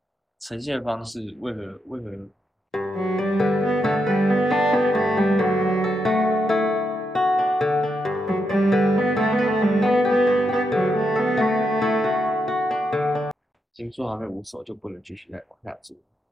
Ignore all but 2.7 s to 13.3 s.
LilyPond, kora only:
<<
  \new Staff \with { instrumentName = "Kora" } { \time 12/8 \key g \major \tempo 4. = 90 r4 d''8 b'4 a'8 b'4. g'4 g'8~ | g'8 r8 a'8 fis'4 e'4. r8 d'4 d'8~ | d'8 r8 d''8 b'4 a'8 b'4. g'4 g'8~ | g'8 r8 a'8 fis'4 e'8 fis'4. d'4 d'8 | }
  \new Staff \with { instrumentName = "Kora" } { \clef bass \time 12/8 \key g \major g,4 r8 d4 d4 r8 b4 g,4 | d4 r8 a4 a4 r8 fis'4 d4 | g,4 r8 d4 d4 r8 b4 g,4 | d4 r8 a4 a4 r8 fis'4 d4 | }
>>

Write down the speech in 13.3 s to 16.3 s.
经做好那五首就不能继续再往下做？